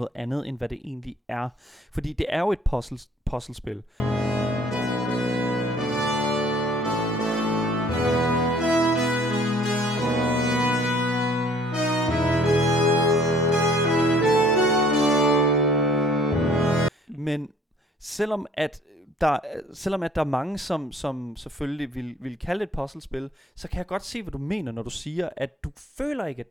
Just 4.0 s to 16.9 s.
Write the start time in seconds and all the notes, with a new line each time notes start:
Already playing: G#1 E2 B2 G#3 E4 G#4 B4
4.71 B1 B3 B4
5.06 B1 B3 B4
5.76 D2 A2 A3 D4 F#4 D5
6.82 A1 A3 A4
7.16 A1 A3 A4
7.89 E2 B2 G#3 B3 E4 B4
8.58 E4 E5
8.94 B3 B4
9.29 G#3 G#4
9.62 G#3 G#4
9.97 D#2 F#3 B3 F#4 B4
11.72 D#4 D#5
12.08 E2 G#3 E4 E5
12.42 G#4 G#5
13.49 G#4 G#5
13.85 E4 E5
14.19 D2 D3 A3 F#4 A4 A5
14.55 F#4 F#5
14.90 D4 D5
16.31 E2 B2 G#3 E4 G#4 B4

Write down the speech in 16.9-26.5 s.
Mm. Men selvom at der, selvom at der er mange, som, som selvfølgelig vil, vil kalde det et puzzlespil, så kan jeg godt se, hvad du mener, når du siger, at du føler ikke, at